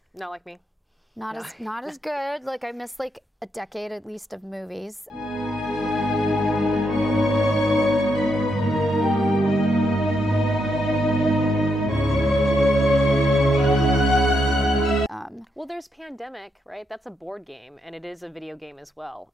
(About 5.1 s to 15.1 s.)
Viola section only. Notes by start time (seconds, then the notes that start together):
5.12 B3 D#4
8.60 A#3 D#4
9.45 A#3 D#4
10.24 B3 D#4
11.91 G#3 E4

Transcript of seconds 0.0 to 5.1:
Not like me. Not as not as good. Like I miss like a decade at least of movies.